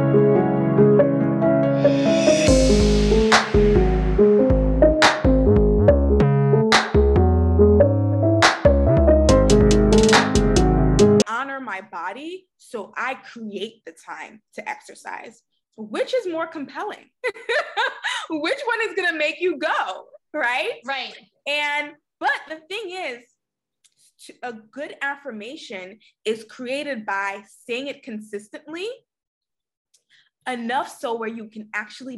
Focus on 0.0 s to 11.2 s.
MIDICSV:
0, 0, Header, 1, 8, 480
1, 0, Start_track
1, 0, Key_signature, 4, "minor"
1, 0, Tempo, 425532
1, 875, Time_signature, 4, 2, 24, 8
1, 12656, End_track
2, 0, Start_track
2, 0, Title_t, "Grand piano"
2, 0, Program_c, 0, 0
2, 151, Note_on_c, 0, 68, 85
2, 160, Note_on_c, 0, 56, 64
2, 355, Note_off_c, 0, 68, 0
2, 360, Note_off_c, 0, 56, 0
2, 396, Note_on_c, 0, 66, 78
2, 405, Note_on_c, 0, 54, 62
2, 847, Note_off_c, 0, 66, 0
2, 852, Note_off_c, 0, 54, 0
2, 876, Note_on_c, 0, 68, 87
2, 885, Note_on_c, 0, 56, 75
2, 1078, Note_off_c, 0, 68, 0
2, 1083, Note_off_c, 0, 56, 0
2, 1117, Note_on_c, 0, 73, 78
2, 1127, Note_on_c, 0, 61, 59
2, 1568, Note_off_c, 0, 73, 0
2, 1573, Note_off_c, 0, 61, 0
2, 1598, Note_on_c, 0, 76, 78
2, 1606, Note_on_c, 0, 64, 66
2, 1798, Note_off_c, 0, 76, 0
2, 1803, Note_off_c, 0, 64, 0
2, 2080, Note_on_c, 0, 73, 75
2, 2089, Note_on_c, 0, 61, 57
2, 2280, Note_off_c, 0, 73, 0
2, 2285, Note_off_c, 0, 61, 0
2, 2320, Note_on_c, 0, 76, 77
2, 2329, Note_on_c, 0, 64, 60
2, 2520, Note_off_c, 0, 76, 0
2, 2525, Note_off_c, 0, 64, 0
2, 2559, Note_on_c, 0, 75, 80
2, 2567, Note_on_c, 0, 63, 58
2, 2759, Note_off_c, 0, 75, 0
2, 2764, Note_off_c, 0, 63, 0
2, 2797, Note_on_c, 0, 72, 102
2, 2805, Note_on_c, 0, 60, 73
2, 2998, Note_off_c, 0, 72, 0
2, 3003, Note_off_c, 0, 60, 0
2, 3033, Note_on_c, 0, 68, 89
2, 3041, Note_on_c, 0, 56, 66
2, 3485, Note_off_c, 0, 68, 0
2, 3490, Note_off_c, 0, 56, 0
2, 3509, Note_on_c, 0, 69, 75
2, 3517, Note_on_c, 0, 57, 60
2, 3713, Note_off_c, 0, 69, 0
2, 3718, Note_off_c, 0, 57, 0
2, 3988, Note_on_c, 0, 68, 73
2, 3998, Note_on_c, 0, 56, 60
2, 4193, Note_off_c, 0, 68, 0
2, 4198, Note_off_c, 0, 56, 0
2, 4231, Note_on_c, 0, 66, 82
2, 4240, Note_on_c, 0, 54, 58
2, 4685, Note_off_c, 0, 66, 0
2, 4689, Note_off_c, 0, 54, 0
2, 4717, Note_on_c, 0, 68, 97
2, 4726, Note_on_c, 0, 56, 77
2, 4918, Note_off_c, 0, 68, 0
2, 4923, Note_off_c, 0, 56, 0
2, 4948, Note_on_c, 0, 72, 74
2, 4957, Note_on_c, 0, 60, 61
2, 5403, Note_off_c, 0, 72, 0
2, 5407, Note_off_c, 0, 60, 0
2, 5435, Note_on_c, 0, 75, 91
2, 5444, Note_on_c, 0, 63, 66
2, 5637, Note_off_c, 0, 75, 0
2, 5642, Note_off_c, 0, 63, 0
2, 5919, Note_on_c, 0, 72, 89
2, 5928, Note_on_c, 0, 60, 70
2, 6119, Note_off_c, 0, 72, 0
2, 6125, Note_off_c, 0, 60, 0
2, 6157, Note_on_c, 0, 68, 82
2, 6165, Note_on_c, 0, 56, 62
2, 6607, Note_off_c, 0, 68, 0
2, 6612, Note_off_c, 0, 56, 0
2, 6631, Note_on_c, 0, 73, 99
2, 6641, Note_on_c, 0, 61, 76
2, 6835, Note_off_c, 0, 73, 0
2, 6840, Note_off_c, 0, 61, 0
2, 6875, Note_on_c, 0, 68, 79
2, 6884, Note_on_c, 0, 56, 64
2, 7326, Note_off_c, 0, 68, 0
2, 7331, Note_off_c, 0, 56, 0
2, 7362, Note_on_c, 0, 69, 74
2, 7371, Note_on_c, 0, 57, 62
2, 7561, Note_off_c, 0, 69, 0
2, 7566, Note_off_c, 0, 57, 0
2, 7832, Note_on_c, 0, 68, 87
2, 7842, Note_on_c, 0, 56, 65
2, 8035, Note_off_c, 0, 68, 0
2, 8041, Note_off_c, 0, 56, 0
2, 8077, Note_on_c, 0, 66, 87
2, 8087, Note_on_c, 0, 54, 63
2, 8528, Note_off_c, 0, 66, 0
2, 8533, Note_off_c, 0, 54, 0
2, 8556, Note_on_c, 0, 68, 89
2, 8565, Note_on_c, 0, 56, 77
2, 8757, Note_off_c, 0, 68, 0
2, 8763, Note_off_c, 0, 56, 0
2, 8798, Note_on_c, 0, 73, 78
2, 8806, Note_on_c, 0, 61, 56
2, 9248, Note_off_c, 0, 73, 0
2, 9253, Note_off_c, 0, 61, 0
2, 9277, Note_on_c, 0, 76, 82
2, 9285, Note_on_c, 0, 64, 68
2, 9478, Note_off_c, 0, 76, 0
2, 9483, Note_off_c, 0, 64, 0
2, 9759, Note_on_c, 0, 73, 79
2, 9768, Note_on_c, 0, 61, 60
2, 9959, Note_off_c, 0, 73, 0
2, 9964, Note_off_c, 0, 61, 0
2, 9999, Note_on_c, 0, 76, 76
2, 10008, Note_on_c, 0, 64, 62
2, 10199, Note_off_c, 0, 76, 0
2, 10204, Note_off_c, 0, 64, 0
2, 10235, Note_on_c, 0, 75, 80
2, 10244, Note_on_c, 0, 63, 60
2, 10437, Note_off_c, 0, 75, 0
2, 10442, Note_off_c, 0, 63, 0
2, 10475, Note_on_c, 0, 72, 103
2, 10485, Note_on_c, 0, 60, 74
2, 10677, Note_off_c, 0, 72, 0
2, 10683, Note_off_c, 0, 60, 0
2, 10711, Note_on_c, 0, 68, 89
2, 10720, Note_on_c, 0, 56, 63
2, 11164, Note_off_c, 0, 68, 0
2, 11169, Note_off_c, 0, 56, 0
2, 11188, Note_on_c, 0, 69, 78
2, 11197, Note_on_c, 0, 57, 60
2, 11393, Note_off_c, 0, 69, 0
2, 11398, Note_off_c, 0, 57, 0
2, 11669, Note_on_c, 0, 68, 71
2, 11677, Note_on_c, 0, 56, 59
2, 11873, Note_off_c, 0, 68, 0
2, 11878, Note_off_c, 0, 56, 0
2, 11911, Note_on_c, 0, 66, 82
2, 11921, Note_on_c, 0, 54, 59
2, 12365, Note_off_c, 0, 66, 0
2, 12370, Note_off_c, 0, 54, 0
2, 12397, Note_on_c, 0, 68, 98
2, 12407, Note_on_c, 0, 56, 80
2, 12598, Note_off_c, 0, 68, 0
2, 12604, Note_off_c, 0, 56, 0
2, 12656, End_track
3, 0, Start_track
3, 0, Title_t, "Analog synth pad"
3, 0, Program_c, 1, 89
3, 0, Note_on_c, 1, 49, 83
3, 0, Note_on_c, 1, 56, 75
3, 0, Note_on_c, 1, 64, 75
3, 0, Note_on_c, 1, 73, 89
3, 2758, Note_off_c, 1, 49, 0
3, 2758, Note_off_c, 1, 56, 0
3, 2758, Note_off_c, 1, 64, 0
3, 2758, Note_off_c, 1, 73, 0
3, 12656, End_track
4, 0, Start_track
4, 0, Title_t, "Felt piano"
4, 0, Program_c, 2, 0
4, 0, Control_c, 2, 64, 127
4, 0, Note_on_c, 2, 49, 90
4, 0, Note_on_c, 2, 52, 72
4, 0, Note_on_c, 2, 56, 84
4, 0, Note_on_c, 2, 61, 89
4, 0, Note_on_c, 2, 73, 99
4, 157, Note_off_c, 2, 49, 0
4, 378, Note_off_c, 2, 56, 0
4, 394, Note_on_c, 2, 56, 92
4, 395, Note_off_c, 2, 52, 0
4, 635, Note_on_c, 2, 52, 84
4, 874, Note_on_c, 2, 49, 94
4, 876, Note_off_c, 2, 61, 0
4, 1100, Note_off_c, 2, 52, 0
4, 1114, Note_off_c, 2, 73, 0
4, 1117, Note_on_c, 2, 52, 83
4, 1339, Note_off_c, 2, 56, 0
4, 1356, Note_on_c, 2, 56, 81
4, 1597, Note_on_c, 2, 61, 86
4, 1837, Note_on_c, 2, 73, 94
4, 2075, Note_off_c, 2, 49, 0
4, 2299, Note_off_c, 2, 56, 0
4, 2316, Note_off_c, 2, 52, 0
4, 2316, Note_on_c, 2, 56, 89
4, 2557, Note_on_c, 2, 52, 76
4, 2796, Note_off_c, 2, 52, 0
4, 2796, Note_off_c, 2, 56, 0
4, 2796, Note_off_c, 2, 61, 0
4, 2796, Note_off_c, 2, 73, 0
4, 2811, Control_c, 2, 64, 0
4, 2995, Control_c, 2, 64, 127
4, 6650, Control_c, 2, 64, 0
4, 10476, Note_on_c, 2, 44, 94
4, 10657, Control_c, 2, 64, 127
4, 10715, Note_on_c, 2, 48, 85
4, 10957, Note_on_c, 2, 51, 87
4, 11198, Note_on_c, 2, 56, 92
4, 11435, Note_on_c, 2, 60, 100
4, 11676, Note_off_c, 2, 44, 0
4, 11897, Note_off_c, 2, 51, 0
4, 11914, Note_on_c, 2, 51, 92
4, 11915, Note_off_c, 2, 48, 0
4, 12156, Note_on_c, 2, 48, 78
4, 12397, Note_off_c, 2, 56, 0
4, 12397, Note_on_c, 2, 44, 90
4, 12619, Note_off_c, 2, 48, 0
4, 12635, Note_off_c, 2, 60, 0
4, 12656, Note_off_c, 2, 44, 0
4, 12656, Note_off_c, 2, 51, 0
4, 12656, End_track
5, 0, Start_track
5, 0, Title_t, "808-style bass"
5, 0, Program_c, 3, 38
5, 2795, Note_on_c, 3, 32, 117
5, 3141, Note_off_c, 3, 32, 0
5, 3156, Note_on_c, 3, 32, 102
5, 3616, Note_off_c, 3, 32, 0
5, 3996, Note_on_c, 3, 30, 109
5, 4226, Note_off_c, 3, 30, 0
5, 4236, Note_on_c, 3, 32, 107
5, 4696, Note_off_c, 3, 32, 0
5, 5075, Note_on_c, 3, 32, 110
5, 5315, Note_on_c, 3, 33, 97
5, 5332, Note_off_c, 3, 32, 0
5, 5543, Note_off_c, 3, 33, 0
5, 5915, Note_on_c, 3, 32, 108
5, 6155, Note_on_c, 3, 44, 95
5, 6172, Note_off_c, 3, 32, 0
5, 6269, Note_off_c, 3, 44, 0
5, 6274, Note_on_c, 3, 32, 109
5, 6515, Note_on_c, 3, 44, 93
5, 6532, Note_off_c, 3, 32, 0
5, 6629, Note_off_c, 3, 44, 0
5, 6636, Note_on_c, 3, 37, 112
5, 6981, Note_off_c, 3, 37, 0
5, 6995, Note_on_c, 3, 49, 102
5, 7456, Note_off_c, 3, 49, 0
5, 7834, Note_on_c, 3, 37, 105
5, 8065, Note_off_c, 3, 37, 0
5, 8075, Note_on_c, 3, 40, 108
5, 8795, Note_on_c, 3, 44, 100
5, 8812, Note_off_c, 3, 40, 0
5, 9479, Note_off_c, 3, 44, 0
5, 9756, Note_on_c, 3, 37, 110
5, 9996, Note_on_c, 3, 49, 98
5, 10013, Note_off_c, 3, 37, 0
5, 10110, Note_off_c, 3, 49, 0
5, 10116, Note_on_c, 3, 37, 102
5, 10461, Note_off_c, 3, 37, 0
5, 10476, Note_on_c, 3, 32, 114
5, 10822, Note_off_c, 3, 32, 0
5, 10836, Note_on_c, 3, 32, 101
5, 11297, Note_off_c, 3, 32, 0
5, 11676, Note_on_c, 3, 30, 104
5, 11906, Note_off_c, 3, 30, 0
5, 11915, Note_on_c, 3, 32, 106
5, 12376, Note_off_c, 3, 32, 0
5, 12656, End_track
6, 0, Start_track
6, 0, Title_t, "Downlifter"
6, 0, Program_c, 4, 103
6, 2796, Note_on_c, 4, 60, 83
6, 6636, Note_off_c, 4, 60, 0
6, 12656, End_track
7, 0, Start_track
7, 0, Title_t, "Reverse cymbal"
7, 0, Program_c, 5, 119
7, 1836, Note_on_c, 5, 60, 86
7, 2796, Note_off_c, 5, 60, 0
7, 12656, End_track
8, 0, Start_track
8, 0, Title_t, "Drums"
8, 2796, Note_on_c, 9, 49, 96
8, 2909, Note_off_c, 9, 49, 0
8, 3755, Note_on_c, 9, 39, 125
8, 3868, Note_off_c, 9, 39, 0
8, 5674, Note_on_c, 9, 39, 124
8, 5787, Note_off_c, 9, 39, 0
8, 7594, Note_on_c, 9, 39, 127
8, 7706, Note_off_c, 9, 39, 0
8, 9515, Note_on_c, 9, 39, 127
8, 9627, Note_off_c, 9, 39, 0
8, 10477, Note_on_c, 9, 42, 76
8, 10589, Note_off_c, 9, 42, 0
8, 10712, Note_on_c, 9, 42, 84
8, 10825, Note_off_c, 9, 42, 0
8, 10952, Note_on_c, 9, 42, 73
8, 11065, Note_off_c, 9, 42, 0
8, 11196, Note_on_c, 9, 42, 49
8, 11257, Note_off_c, 9, 42, 0
8, 11257, Note_on_c, 9, 42, 55
8, 11316, Note_off_c, 9, 42, 0
8, 11316, Note_on_c, 9, 42, 65
8, 11377, Note_off_c, 9, 42, 0
8, 11377, Note_on_c, 9, 42, 75
8, 11435, Note_on_c, 9, 39, 125
8, 11438, Note_off_c, 9, 42, 0
8, 11438, Note_on_c, 9, 42, 85
8, 11548, Note_off_c, 9, 39, 0
8, 11551, Note_off_c, 9, 42, 0
8, 11679, Note_on_c, 9, 42, 72
8, 11792, Note_off_c, 9, 42, 0
8, 11917, Note_on_c, 9, 42, 75
8, 12029, Note_off_c, 9, 42, 0
8, 12396, Note_on_c, 9, 42, 76
8, 12509, Note_off_c, 9, 42, 0
8, 12656, End_track
0, 0, End_of_file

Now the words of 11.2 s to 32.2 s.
honor my body, so I create the time to exercise. Which is more compelling? Which one is going to make you go? Right? Right. And, but the thing is, a good affirmation is created by saying it consistently enough so where you can actually